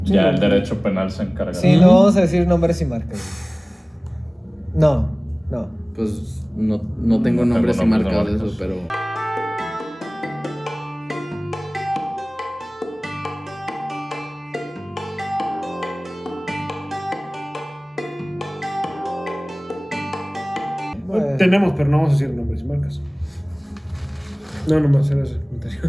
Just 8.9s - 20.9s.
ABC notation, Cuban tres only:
X:1
M:4/4
L:1/8
Q:1/4=140
K:Dm
V:1 name="Cuban tres"
E G2 E2 G2 A | D2 F2 A G2 c- | c A2 D2 G2 D | D2 F2 A G2 c- |
c A2 D2 G2 D | D2 F2 A G2 c- | c A2 D2 G2 D |]